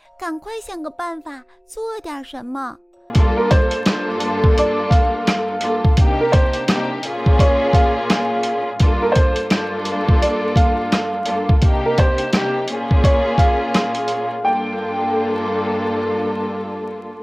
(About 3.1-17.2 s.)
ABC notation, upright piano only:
X:1
M:4/4
L:1/16
Q:"Swing 16ths" 1/4=85
K:Bblyd
V:1 name="Upright piano"
z B c3 z3 d2 f6 | z B c3 z3 _d2 f6 | z B c3 z3 d2 f6 | z B c3 z3 _d2 f6 |
g12 z4 |]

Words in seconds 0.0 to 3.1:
赶快想个办法做点什么！